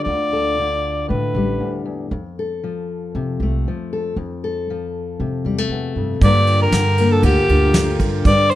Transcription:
0.00 0.58 D3 medium
0.00 1.39 F4 soft
0.00 0.32 A4 medium
0.00 1.04 D5 medium
0.06 1.05 D2 medium
0.06 1.59 D2 medium
0.33 2.39 A4 medium
0.59 2.13 D3 soft
1.09 2.12 A2 medium
1.09 1.34 D3 medium
1.09 1.82 B4 medium
1.34 1.59 A1 medium
1.34 2.13 G3 soft
1.60 1.85 D2 medium
1.86 2.11 E2 medium
2.11 3.10 F2 medium
2.11 4.14 F2 medium
2.39 3.91 A4 medium
2.64 3.67 F3 medium
3.15 3.67 C3 medium
3.15 3.39 F3 medium
3.40 3.65 C2 medium
3.40 4.15 A3 soft
3.68 4.70 F3 medium
3.93 4.15 A4 medium
4.16 5.15 F2 medium
4.16 5.71 F2 medium
4.44 6.19 A4 medium
4.70 6.20 F3 medium
5.20 6.19 C3 medium
5.20 5.44 F3 medium
5.45 5.68 E2 medium
5.45 5.58 G3 soft
5.58 6.22 A3 soft
5.69 5.96 E2 medium
5.69 5.93 F2 medium
5.96 6.22 F2 soft
5.96 6.19 G2 medium
6.21 6.70 G2 loud
6.21 8.23 G2 medium
6.21 6.72 D3 medium
6.21 8.55 F3 medium
6.21 8.55 A#3 medium
6.21 7.00 A#3 medium
6.21 7.50 F4 medium
6.21 8.55 G4 medium
6.21 6.59 D5 loud
6.21 kick loud
6.21 ride medium
6.26 8.24 A#4 medium
6.47 ride medium
6.62 7.13 A#4 loud
6.71 7.21 G2 medium
6.71 7.23 D3 medium
6.71 snare loud
6.71 ride medium
6.98 8.23 A#3 medium
6.98 ride medium
7.12 7.24 A4 medium
7.23 7.35 D2 loud
7.23 7.74 D3 medium
7.23 7.97 G4 medium
7.23 ride medium
7.49 7.97 D2 loud
7.49 8.29 F4 medium
7.49 ride medium
7.74 8.55 D3 medium
7.74 snare loud
7.74 ride medium
7.99 8.24 G2 medium
7.99 kick medium
7.99 ride medium
8.25 8.55 G2 loud
8.25 8.55 G2 medium
8.25 8.52 D5 loud
8.25 kick loud
8.25 ride medium
8.50 8.55 C5 loud
8.50 ride medium

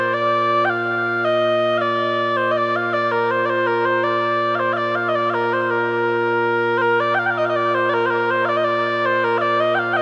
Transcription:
0.00 10.02 A#2 medium
0.00 0.14 C5 medium
0.14 0.65 D5 loud
0.65 0.70 G5 medium
0.70 1.25 F5 medium
1.25 1.78 D#5 loud
1.78 2.37 D5 medium
1.78 1.81 F5 medium
2.37 2.51 C5 medium
2.51 2.57 D#5 medium
2.57 2.76 D5 medium
2.76 2.93 F5 medium
2.93 3.12 D5 medium
3.12 3.31 A#4 medium
3.31 3.45 C5 medium
3.45 3.50 D5 medium
3.50 3.67 C5 medium
3.67 3.85 A#4 medium
3.85 4.04 C5 medium
4.04 4.55 D5 medium
4.55 4.59 F5 medium
4.59 4.73 C5 medium
4.73 4.77 F5 medium
4.77 4.95 D5 medium
4.95 5.09 F5 medium
5.09 5.15 D#5 medium
5.15 5.30 D5 medium
5.30 5.53 A#4 medium
5.30 5.34 F5 medium
5.53 5.61 C5 medium
5.61 5.70 C5 medium
5.70 6.78 A#4 medium
6.78 7.00 A#4 medium
6.78 6.82 C5 medium
7.00 7.15 D5 loud
7.15 7.19 G5 loud
7.19 7.26 F5 loud
7.26 7.30 G5 medium
7.30 7.38 F5 medium
7.38 7.45 D#5 medium
7.45 7.50 F5 medium
7.50 7.56 D#5 medium
7.56 7.75 D5 loud
7.75 7.89 C5 medium
7.89 7.94 D5 medium
7.94 8.06 A#4 medium
8.06 8.10 C5 medium
8.10 8.31 A#4 medium
8.31 8.45 C5 loud
8.45 8.57 D5 loud
8.45 8.49 F5 loud
8.57 8.64 D#5 medium
8.64 9.06 D5 loud
9.06 9.24 C5 loud
9.24 9.38 A#4 medium
9.38 9.60 D5 loud
9.38 9.41 F5 loud
9.60 9.75 D#5 loud
9.75 9.79 G5 medium
9.79 9.93 F5 medium
9.93 10.02 D#5 loud
9.93 9.97 G5 loud

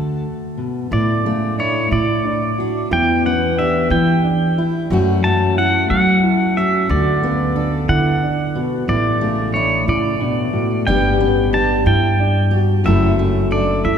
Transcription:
0.00 0.25 D3 soft
0.00 0.88 D3 medium
0.00 1.25 A3 soft
0.00 0.89 F#4 soft
0.00 0.23 A5 medium
0.57 0.91 B2 soft
0.91 1.90 A2 medium
0.91 1.88 A2 medium
0.91 1.25 E4 medium
0.91 1.55 D5 medium
1.25 1.58 C#3 medium
1.25 2.92 A3 soft
1.58 1.91 D4 medium
1.58 3.58 E4 medium
1.58 1.90 C#5 medium
1.91 2.88 A2 medium
1.91 2.24 E4 medium
1.91 2.88 D5 medium
1.91 muted steel-string acoustic guitar stroke medium
2.24 2.57 D4 medium
2.58 2.89 D4 soft
2.58 2.91 F#4 medium
2.91 3.87 E2 loud
2.91 3.90 E2 medium
2.91 3.24 E4 medium
2.91 3.26 G5 loud
3.24 4.88 B3 medium
3.24 3.57 C#4 medium
3.24 3.58 F#5 medium
3.58 3.91 D4 medium
3.58 4.87 G4 medium
3.58 3.93 E5 medium
3.90 4.86 E3 medium
3.90 4.24 E4 medium
3.90 4.62 G5 medium
3.90 muted steel-string acoustic guitar stroke medium
4.24 4.57 D4 medium
4.58 4.91 E4 medium
4.58 4.87 E4 medium
4.90 5.86 F#2 medium
4.90 5.90 F#2 medium
4.90 6.86 F#3 medium
4.90 5.24 A3 medium
4.90 6.57 C#4 medium
4.90 5.23 F#4 medium
4.90 5.58 F#4 medium
5.24 7.23 A3 medium
5.24 5.57 C#4 medium
5.24 5.58 A5 medium
5.58 5.90 E4 medium
5.58 6.86 F#4 medium
5.58 5.89 F#5 loud
5.90 6.86 F#3 medium
5.90 6.23 F#4 medium
5.90 6.59 F#5 loud
5.90 muted steel-string acoustic guitar stroke medium
6.23 6.56 E4 medium
6.57 6.90 C#4 medium
6.57 6.88 F#4 medium
6.57 6.91 E5 medium
6.89 7.85 D2 loud
6.89 7.87 D3 medium
6.89 7.22 F#4 medium
6.89 7.92 D5 medium
7.22 7.55 C#3 medium
7.22 8.85 B3 medium
7.56 7.88 D4 medium
7.56 8.84 A4 medium
7.89 8.22 D3 medium
7.89 8.84 D3 medium
7.89 8.21 E4 medium
7.89 8.60 F#5 loud
8.23 8.55 D4 medium
8.55 8.88 B2 medium
8.55 8.88 F#4 medium
8.88 9.84 A1 medium
8.88 9.87 A2 medium
8.88 9.21 E4 medium
8.88 9.57 D5 medium
9.21 9.54 C#3 medium
9.21 10.87 A3 medium
9.54 9.87 D4 medium
9.54 10.87 E4 medium
9.54 9.85 C#5 medium
9.87 10.83 A2 medium
9.87 10.20 C#3 medium
9.87 10.20 E4 medium
9.87 10.84 D5 medium
10.20 10.53 B2 medium
10.20 10.53 D4 medium
10.53 10.86 A2 medium
10.53 10.86 F#4 medium
10.87 11.82 G1 loud
10.87 11.84 G2 medium
10.87 12.82 G3 medium
10.87 11.19 B3 medium
10.87 11.19 D4 medium
10.87 11.52 G4 medium
10.87 11.49 G5 loud
11.20 12.81 B3 medium
11.20 11.52 C#4 medium
11.53 11.86 D4 medium
11.53 12.50 G4 medium
11.53 11.84 A5 medium
11.86 12.81 G2 loud
11.86 12.19 E4 medium
11.86 12.57 G5 loud
11.86 muted steel-string acoustic guitar stroke medium
12.20 12.52 D4 medium
12.51 12.85 F#4 medium
12.51 12.81 G4 medium
12.84 13.80 F#1 medium
12.84 13.83 F#2 medium
12.84 13.98 F#3 medium
12.84 13.19 A3 medium
12.84 13.98 E4 medium
12.84 13.18 E4 medium
12.84 13.51 A4 medium
12.84 13.47 E5 medium
13.19 13.98 A3 medium
13.19 13.51 C#4 medium
13.51 13.84 D4 medium
13.51 13.98 A4 medium
13.51 13.82 D5 medium
13.84 13.98 F#2 medium
13.84 13.98 E4 medium
13.84 13.98 E5 loud
13.84 muted steel-string acoustic guitar stroke medium

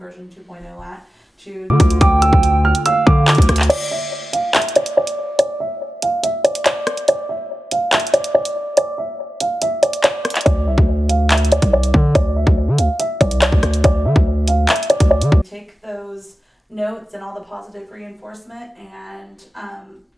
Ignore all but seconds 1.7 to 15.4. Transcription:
1.70 3.67 D3 medium
1.70 3.66 A3 medium
1.70 3.66 F4 medium
1.70 1.98 D6 loud
1.80 2.00 D2 loud
1.80 kick loud
1.80 closed hi-hat medium
1.90 closed hi-hat medium
2.01 2.31 D2 loud
2.01 2.81 G5 loud
2.01 2.19 D6 medium
2.01 kick loud
2.01 closed hi-hat medium
2.22 2.62 E6 medium
2.22 closed hi-hat medium
2.33 2.73 D2 loud
2.33 kick medium
2.43 closed hi-hat medium
2.65 2.83 F6 medium
2.75 closed hi-hat medium
2.85 3.25 F5 medium
2.85 3.04 E6 loud
2.85 closed hi-hat medium
3.07 3.37 D3 loud
3.07 3.25 D6 medium
3.07 kick loud
3.28 3.68 D6 medium
3.28 clap loud
3.28 closed hi-hat medium
3.35 3.48 D2 loud
3.35 kick medium
3.35 closed hi-hat medium
3.42 closed hi-hat medium
3.49 3.69 D2 loud
3.49 cross-stick medium
3.49 closed hi-hat medium
3.56 clap medium
3.56 closed hi-hat medium
3.63 closed hi-hat medium
3.69 3.88 D5 medium
3.69 closed hi-hat medium
3.69 crash medium
3.91 4.31 E5 medium
4.33 4.51 F5 medium
4.33 closed hi-hat medium
4.55 4.73 E5 medium
4.55 clap loud
4.55 closed hi-hat medium
4.62 closed hi-hat medium
4.69 closed hi-hat medium
4.76 4.94 D5 medium
4.76 closed hi-hat medium
4.86 closed hi-hat medium
4.97 5.37 D5 medium
5.07 closed hi-hat medium
5.39 5.57 D5 medium
5.39 closed hi-hat medium
5.60 6.00 E5 medium
6.02 6.20 F5 medium
6.02 closed hi-hat medium
6.23 6.41 E5 medium
6.23 closed hi-hat medium
6.44 6.62 D5 medium
6.44 closed hi-hat medium
6.55 closed hi-hat medium
6.66 7.06 D5 medium
6.66 clap loud
6.66 closed hi-hat medium
6.87 cross-stick medium
6.87 closed hi-hat medium
6.97 closed hi-hat medium
7.08 7.26 D5 medium
7.08 closed hi-hat medium
7.29 7.69 E5 medium
7.71 7.90 F5 medium
7.71 closed hi-hat medium
7.93 8.11 E5 medium
7.93 clap loud
7.93 closed hi-hat medium
8.00 closed hi-hat medium
8.07 closed hi-hat medium
8.13 8.32 D5 medium
8.13 closed hi-hat medium
8.24 closed hi-hat medium
8.34 8.74 D5 medium
8.45 closed hi-hat medium
8.77 8.95 D5 medium
8.77 closed hi-hat medium
8.98 9.38 E5 medium
9.40 9.59 F5 medium
9.40 closed hi-hat medium
9.62 9.80 E5 loud
9.62 closed hi-hat medium
9.83 10.01 D5 medium
9.83 closed hi-hat medium
9.93 closed hi-hat medium
10.04 10.44 D5 medium
10.04 clap loud
10.04 closed hi-hat medium
10.25 cross-stick medium
10.25 closed hi-hat medium
10.30 closed hi-hat medium
10.36 clap medium
10.36 closed hi-hat medium
10.41 closed hi-hat medium
10.46 10.69 D2 loud
10.46 10.64 D5 medium
10.46 kick loud
10.46 closed hi-hat medium
10.67 10.77 C2 loud
10.67 11.07 E5 medium
10.78 11.59 D2 loud
10.78 kick medium
11.09 11.27 F5 medium
11.09 closed hi-hat medium
11.30 11.49 E5 medium
11.30 clap loud
11.30 closed hi-hat medium
11.38 closed hi-hat medium
11.45 closed hi-hat medium
11.52 11.70 D5 medium
11.52 closed hi-hat medium
11.62 11.93 C2 loud
11.62 kick loud
11.62 closed hi-hat medium
11.73 12.13 D5 medium
11.83 closed hi-hat medium
11.94 12.14 D3 loud
11.94 kick loud
12.15 12.45 D2 loud
12.15 12.33 D5 medium
12.15 kick loud
12.15 closed hi-hat medium
12.36 12.76 E5 medium
12.47 12.69 D2 loud
12.47 kick medium
12.68 12.80 D3 loud
12.78 12.88 D2 loud
12.78 12.97 F5 medium
12.78 closed hi-hat medium
12.99 13.18 E5 medium
12.99 closed hi-hat medium
13.21 13.51 C2 loud
13.21 13.39 D5 medium
13.21 kick loud
13.21 closed hi-hat medium
13.31 closed hi-hat medium
13.42 13.82 D5 medium
13.42 clap loud
13.42 closed hi-hat medium
13.52 13.63 D2 loud
13.52 kick medium
13.63 13.83 D2 loud
13.63 cross-stick medium
13.63 closed hi-hat medium
13.74 closed hi-hat medium
13.84 14.07 D2 loud
13.84 14.02 D5 medium
13.84 kick loud
13.84 closed hi-hat medium
14.05 14.15 D3 medium
14.05 14.45 E5 medium
14.16 14.67 D2 loud
14.16 kick medium
14.48 14.66 F5 medium
14.48 closed hi-hat medium
14.69 14.87 E5 medium
14.69 clap loud
14.69 closed hi-hat medium
14.76 closed hi-hat medium
14.83 closed hi-hat medium
14.90 15.08 D5 medium
14.90 closed hi-hat medium
15.00 15.23 D2 loud
15.00 kick medium
15.00 closed hi-hat medium
15.11 15.42 D5 medium
15.21 15.31 D3 loud
15.21 closed hi-hat medium
15.32 15.42 D2 loud
15.32 kick loud

